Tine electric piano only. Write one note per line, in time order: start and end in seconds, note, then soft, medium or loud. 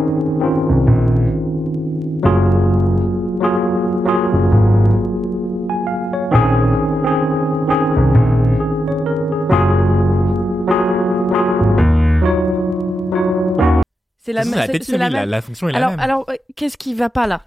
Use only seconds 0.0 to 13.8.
0.00 0.40 D#3 loud
0.00 0.41 C4 loud
0.00 0.42 C#4 medium
0.00 0.32 D#4 medium
0.00 2.26 G#4 loud
0.40 1.90 D#3 medium
0.40 1.90 C4 medium
0.40 1.91 C#4 medium
0.40 1.91 F4 medium
2.23 3.15 F#3 medium
2.23 2.31 A3 medium
2.23 3.16 F4 medium
2.23 3.17 G#4 medium
2.30 3.19 A#3 medium
3.41 3.94 F#3 medium
3.41 3.95 A#3 medium
3.41 3.95 F4 medium
3.41 3.96 G#4 medium
4.05 4.82 F#3 medium
4.05 4.82 A#3 medium
4.05 4.83 F4 medium
4.05 4.83 G#4 medium
5.70 5.87 G#5 medium
5.87 6.12 F5 medium
6.13 6.57 C#5 medium
6.31 6.89 D#3 loud
6.31 6.89 C4 loud
6.31 6.90 C#4 loud
6.31 6.90 G#4 loud
7.03 7.57 D#3 medium
7.03 7.58 C4 medium
7.03 7.59 C#4 medium
7.03 7.59 G#4 medium
7.67 9.17 D#3 medium
7.67 9.18 C4 medium
7.67 9.18 C#4 medium
7.67 8.59 G#4 medium
8.60 8.85 G#4 medium
8.88 9.05 C#5 medium
9.06 9.31 A#4 medium
9.32 9.52 G#4 medium
9.49 10.42 F#3 medium
9.49 10.43 A#3 medium
9.49 10.43 F4 medium
9.49 10.44 G#4 loud
10.68 11.21 F#3 medium
10.68 11.22 A#3 medium
10.68 11.22 F4 medium
10.68 11.23 G#4 loud
11.31 11.77 F#3 medium
11.31 11.78 A#3 medium
11.31 11.79 F4 medium
11.31 11.79 G#4 medium
12.22 12.99 F#3 medium
12.22 13.00 D#4 medium
12.22 13.00 F4 medium
12.22 13.01 C#5 loud
13.12 13.51 F#3 medium
13.12 13.52 D#4 medium
13.12 13.52 F4 medium
13.12 13.53 C#5 medium
13.58 13.83 D#3 loud
13.58 13.83 A#3 loud
13.58 13.83 C#4 loud
13.58 13.83 F#4 loud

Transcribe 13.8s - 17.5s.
C'est la, c'est même- la c'est- tétine, c'est la oui, la, même. la fonction est la Alors, même. alors, euh, qu'est-ce qui va pas là?